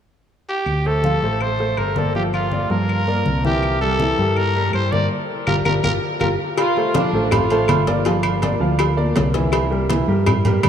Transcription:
0.49 G4
0.66 D2, high conga, claves
0.85 A3 A4 C5, high conga
1.04 F3 F4 F5, high conga
1.22 A1 A3 A4 C5, high conga
1.41 C5, high conga, claves
1.59 A3 A4 C5, high conga
1.77 G1 A#4, high conga, claves
1.96 A#3 A4 A#4 D5, high conga
2.15 F3 F4 G4 F5, high conga
2.34 F4, high conga, claves
2.52 A#3 A#4 D5, high conga
2.70 G2 F3 F4 A#4 F5, high conga
2.89 high conga, claves
3.07 A#3 A#4 D5, high conga
3.26 C2, high conga
3.44 E3 E4 G4 E5, high conga
3.63 high conga, claves
3.81 G3 G4 A4 A#4, high conga
4.00 E3 E4 E5, high conga
4.18 G2 G3 G4 A#4, high conga
4.36 A#4, high conga, claves
4.56 G3 G4 A#4, high conga
4.73 G2 C5, high conga, claves
4.92 A#3 A#4 D5, high conga
5.47 G1 F4 G4 A#4, high conga, claves
5.65 G1 F4 G4 A#4, high conga, claves
5.83 G1 F4 G4 A#4, high conga, claves
6.20 G1 F4 G4 A#4, high conga, claves
6.58 F4, cowbell, high conga, low agogo, claves
6.77 A3 A4 C5, high conga
6.94 F3 D4 F4 F5, cowbell, high conga, low timbale, low agogo
7.13 A1 A3 A4 C5
7.31 F4, cowbell, high conga, low conga, low agogo, claves
7.50 A3 A4 C5, high conga, low agogo
7.68 G1, cowbell, high conga, low timbale, low agogo, claves
7.87 A#3 A#4 D5, cowbell, high conga
8.05 F3 F4 F5, cowbell, high conga, low agogo
8.23 high conga, low agogo, claves
8.42 A#3 A#4 D5, cowbell, high conga, low timbale, low agogo
8.60 D2 F3 F4 F5
8.79 cowbell, high conga, low agogo, claves
8.97 A#3 A#4 D5, high conga
9.15 C2, cowbell, high conga, low timbale, low agogo
9.34 E3 E4 E5, cowbell, high conga
9.52 cowbell, high conga, low agogo, claves
9.71 G3 G4 A#4, high conga
9.89 E3 E4 E5, cowbell, high conga, low timbale, low agogo
10.08 G2 G3 G4 A#4
10.26 cowbell, high conga, low conga, low agogo, claves
10.45 G3 G4 A#4, high conga, low conga, low agogo
10.63 G2, cowbell, high conga, low timbale, low agogo, claves

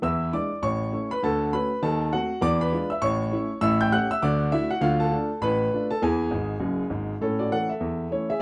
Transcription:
0.02 E2 E3 E5 E6
0.33 G#3 D4 E4 D5 D6
0.62 A1 A2 C#5 C#6
0.93 A3 C#4 E4
1.11 B4 B5
1.23 D2 D3 A4 A5
1.53 A3 C#4 F#4 B4 B5
1.82 D#2 D#3 A4 A5
2.12 A3 C4 F#4 F#5
2.41 E2 E3 D5 D6
2.61 B4 B5
2.72 G#3 D4 F4
2.90 E5 E6
3.02 A1 A2 C#5 C#6
3.32 A3 C#4 E4
3.61 A1 A2 E5 E6
3.81 G5 G6
3.92 A3 C#4 G4 F#5 F#6
4.11 E5 E6
4.22 D2 D3 D5 D6
4.52 A3 D4 E4 F#4 E5
4.70 F#4 F#5
4.81 D2 D3 F4 F5
5.00 A4 A5
5.12 A3 D4 F4
5.41 A1 A2 B4 B5
5.73 A3 D4 F4
5.91 A4 A5
6.02 E2 E3 G#4 G#5
6.31 G#1 G#2
6.60 F#1 F#2
6.90 G#1 G#2
7.21 A2 C#4 A4
7.39 F#4 D5
7.52 E3 A3 C#4 A4 F#5
7.70 A4 E5
7.80 E2
8.11 E3 A3 C#4 E4 C#5
8.30 G#4 E5

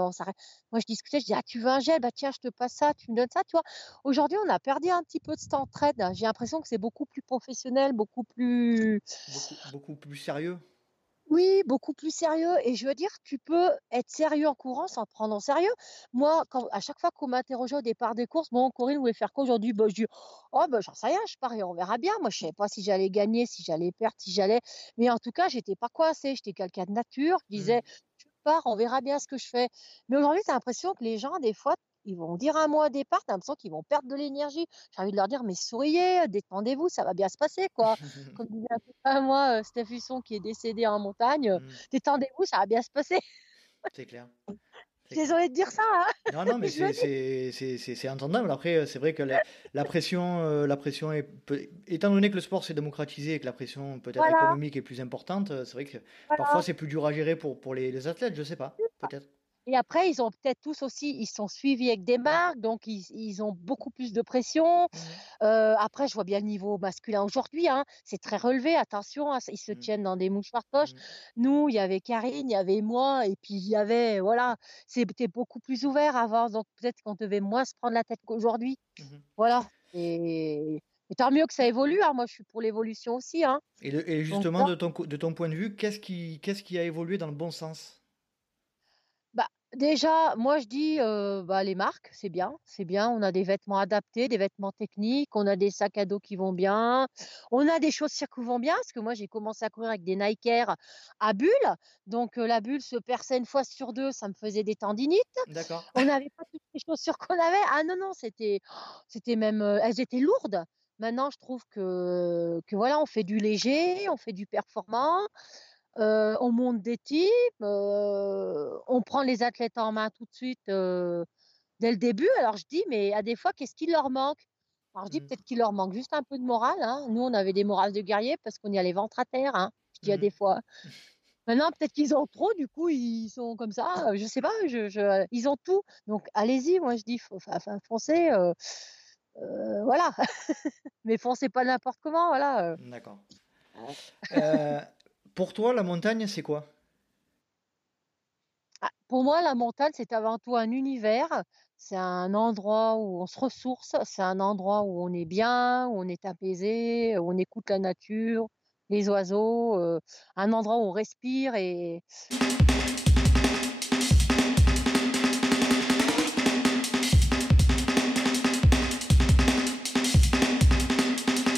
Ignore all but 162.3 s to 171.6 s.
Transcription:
162.31 closed hi-hat
162.41 snare
162.50 closed hi-hat
162.60 kick
162.69 snare, closed hi-hat
162.79 snare
162.88 closed hi-hat
162.98 closed hi-hat
163.06 kick, closed hi-hat
163.16 snare
163.25 kick, closed hi-hat
163.35 snare
163.44 snare, closed hi-hat
163.54 snare
163.63 closed hi-hat
163.82 closed hi-hat
163.92 snare
164.01 open hi-hat
164.11 kick
164.20 closed hi-hat
164.30 snare
164.38 snare, closed hi-hat
164.57 kick, closed hi-hat
164.67 snare
164.76 closed hi-hat
164.86 snare
164.95 snare, closed hi-hat
165.14 snare, closed hi-hat
165.24 snare
165.33 closed hi-hat
165.43 snare
165.52 snare, closed hi-hat
165.62 snare, closed hi-hat
165.71 snare, closed hi-hat
165.81 snare
165.90 snare, closed hi-hat
166.00 snare, closed hi-hat
166.08 snare, closed hi-hat
166.18 snare, closed hi-hat
166.27 closed hi-hat
166.37 snare
166.46 snare, closed hi-hat
166.65 snare, closed hi-hat
166.84 closed hi-hat
166.94 snare
167.03 open hi-hat
167.13 kick
167.22 closed hi-hat
167.32 snare
167.41 closed hi-hat
167.50 kick
167.59 kick, closed hi-hat
167.69 snare
167.78 closed hi-hat
167.88 snare
167.97 snare, closed hi-hat
168.16 snare, closed hi-hat
168.26 snare
168.35 closed hi-hat
168.44 snare
168.54 closed hi-hat
168.63 kick
168.72 snare, closed hi-hat
168.82 snare
168.91 closed hi-hat
169.01 closed hi-hat
169.10 kick, closed hi-hat
169.20 snare
169.29 kick, closed hi-hat
169.39 snare
169.48 snare, closed hi-hat
169.58 snare
169.67 closed hi-hat
169.85 closed hi-hat
169.95 snare
170.04 open hi-hat
170.14 kick
170.23 closed hi-hat
170.33 snare
170.42 snare, closed hi-hat
170.61 kick, closed hi-hat
170.71 snare
170.80 closed hi-hat
170.90 snare
170.99 snare, closed hi-hat
171.18 closed hi-hat
171.28 snare
171.36 closed hi-hat
171.46 snare

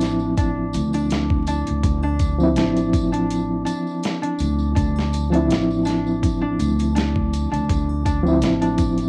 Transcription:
Already playing: A1 F3 C4 D4 E4
0.00 snare, closed hi-hat, tambourine
0.19 tambourine
0.37 D4, kick, closed hi-hat, tambourine
0.73 D2, closed hi-hat, tambourine
0.93 D4, closed hi-hat, tambourine, triangle
1.10 snare, closed hi-hat, tambourine
1.30 kick
1.47 D4, closed hi-hat, tambourine
1.67 D2, closed hi-hat, tambourine
1.83 D2, kick, closed hi-hat, tambourine
2.03 D4, triangle
2.19 kick, closed hi-hat, tambourine
2.38 F3 C4, tambourine
2.43 E4
2.56 A1 D4, snare, closed hi-hat, tambourine
2.77 closed hi-hat, tambourine
2.93 kick, closed hi-hat, tambourine
3.12 D4, closed hi-hat, tambourine
3.30 closed hi-hat, tambourine
3.65 D4, closed hi-hat, tambourine
3.87 tambourine
4.03 snare, closed hi-hat, tambourine
4.22 D4, closed hi-hat
4.39 D2, closed hi-hat, tambourine
4.59 tambourine
4.75 D2 D4, kick, closed hi-hat, tambourine
4.96 snare, triangle
5.13 closed hi-hat, tambourine
5.30 F3 C4 D4, closed hi-hat, tambourine
5.35 E4
5.50 A1, snare, closed hi-hat, tambourine
5.71 tambourine
5.85 D4, snare, closed hi-hat, tambourine
6.07 tambourine
6.23 kick, closed hi-hat, tambourine
6.41 D4
6.59 D2, closed hi-hat, tambourine
6.79 closed hi-hat, tambourine, triangle
6.95 D4, snare, closed hi-hat, tambourine
7.16 kick
7.33 closed hi-hat, tambourine
7.51 D2 D4, closed hi-hat, tambourine
7.69 D2, kick, closed hi-hat, tambourine
7.89 triangle
8.05 D4, kick, closed hi-hat, tambourine
8.23 F3 C4, tambourine
8.28 E4
8.41 A1, snare, closed hi-hat, tambourine
8.61 D4, closed hi-hat, tambourine
8.78 kick, closed hi-hat, tambourine
8.98 closed hi-hat, tambourine

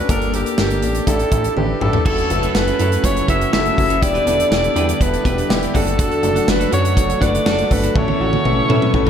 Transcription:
Already playing: C#4 D4 F#4 A4 B4
0.09 G1 A#3 D4 G4 A4 A#4, kick, closed hi-hat
0.22 closed hi-hat
0.34 A#3 D4 G4 A4, closed hi-hat
0.46 closed hi-hat
0.58 G1 A#3 D4 G4 A#4, snare
0.70 closed hi-hat
0.82 A1 A#3 D4 G4 A4, closed hi-hat
0.95 closed hi-hat
1.07 A1 D4 E4 G4 A4, kick, closed hi-hat
1.19 closed hi-hat
1.32 A1 D4 E4 G4 A4, kick, closed hi-hat
1.44 closed hi-hat
1.56 A1 D4 E4 G4 B4, high tom
1.80 A1 D4 E4 G4 A4, mid tom
1.93 floor tom
2.04 F#1 C#3 F#3 A3 C#4 E4 F#4 A4, kick, crash
2.18 closed hi-hat
2.30 F#1 C#4 E4 F#4 B4, muted clean electric guitar stroke, closed hi-hat
2.42 C#4 E4 A4, closed hi-hat
2.54 F#1 C#4 E4 F#4 A4 B4, muted clean electric guitar stroke, snare
2.67 C#4 E4 A4, closed hi-hat
2.79 F#2 C#4 E4 F#4 A4, closed hi-hat
2.91 muted clean electric guitar stroke, closed hi-hat
3.04 F#1 C#4 E4 F#4 B4 C#5, muted clean electric guitar stroke, kick, closed hi-hat
3.16 muted clean electric guitar stroke, closed hi-hat
3.28 F#1 C#4 E4 F#4 A4 B4 E5, kick, closed hi-hat
3.41 muted clean electric guitar stroke, closed hi-hat
3.52 F#1 C#4 E4 F#4 A4 E5, snare
3.65 muted clean electric guitar stroke, closed hi-hat
3.76 F#1 C#4 E4 F#4 A4, muted clean electric guitar stroke, kick, open hi-hat
3.89 C#4 E4 A4, closed hi-hat
4.01 E1 D3 G3 B3 D4 E4 G4 D5, kick, closed hi-hat
4.14 D4 G4 B4, closed hi-hat
4.26 E1 B3 D4 E4 G4 A4 B4, closed hi-hat
4.39 muted clean electric guitar stroke, closed hi-hat
4.51 E1 B3 D4 E4 G4, muted clean electric guitar stroke, snare
4.64 muted clean electric guitar stroke, closed hi-hat
4.75 E2 B3 D4 E4 G4 B4, closed hi-hat
4.89 muted clean electric guitar stroke, closed hi-hat
5.00 E1 B3 D4 E4 A4 B4, muted clean electric guitar stroke, kick, closed hi-hat
5.13 muted clean electric guitar stroke, closed hi-hat
5.24 E1 B3 D4 E4 G4 B4, kick, closed hi-hat
5.37 D4 G4 B4, closed hi-hat
5.49 E1 B3 D4 E4 G4, snare
5.62 muted clean electric guitar stroke, closed hi-hat
5.74 F#1 F#3 A3 D4 F#4 A4, kick, open hi-hat
5.86 muted clean electric guitar stroke, closed hi-hat
5.98 D4 F#4 A4, kick, closed hi-hat
6.12 closed hi-hat
6.22 F#1 A3 D4 F#4 A4, muted clean electric guitar stroke, closed hi-hat
6.35 D4 F#4 A4, closed hi-hat
6.47 F#1 A3 D4 F#4 A4 B4, muted clean electric guitar stroke, snare
6.60 D4 F#4 A4, closed hi-hat
6.71 F#2 A3 D4 F#4 A4 C#5, closed hi-hat
6.84 muted clean electric guitar stroke, closed hi-hat
6.96 F#1 A3 D4 F#4 A4, muted clean electric guitar stroke, kick, closed hi-hat
7.09 muted clean electric guitar stroke, closed hi-hat
7.20 F#1 A3 D4 F#4 A4 B4 D5, kick, closed hi-hat
7.34 muted clean electric guitar stroke, closed hi-hat
7.45 F#1 A3 D4 F#4 A4 D5, snare
7.58 muted clean electric guitar stroke, closed hi-hat
7.70 G1 A3 D4 F#4 A4 B4, muted clean electric guitar stroke, kick, open hi-hat
7.83 D4 F#4 A4, closed hi-hat
7.95 A1 C#3 E3 A3 C#4 E4 A4 C#5, muted clean electric guitar stroke, kick, high tom
8.07 C#4 E4 A4, high tom
8.20 A1 A3 C#4 E4 F#4 A4
8.32 muted clean electric guitar stroke, high tom
8.44 A1 A3 C#4 E4 B4, muted clean electric guitar stroke, mid tom
8.56 muted clean electric guitar stroke
8.69 A2 A3 C#4 E4 A4 B4, mid tom
8.81 muted clean electric guitar stroke, mid tom
8.93 A1 A3 C#4 E4 A4, muted clean electric guitar stroke, kick
9.05 C#4 E4 A4, mid tom

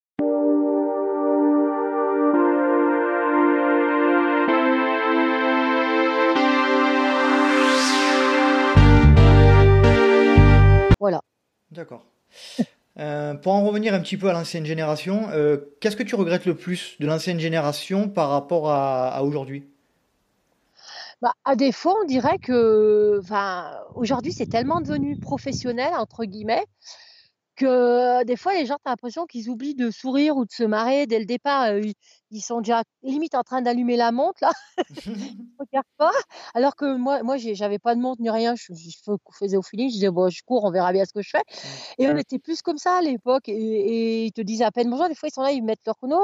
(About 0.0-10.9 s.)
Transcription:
0.19 D4 G4 A#4 D5
2.33 D4 F4 A#4 C5
4.48 C4 E4 A4 C5
6.35 C4 D4 G4 C5
6.62 noise sweep
8.76 G1 A#3 D4 G4 A#4 D5 A#5
9.03 D2
9.16 G1 A#3 D4 E4 G4 A#4
9.30 G4
9.83 A#3 D4 G4 A#4
10.37 G1
10.91 A#1 C4 D4 F4 A#4 D5 C6

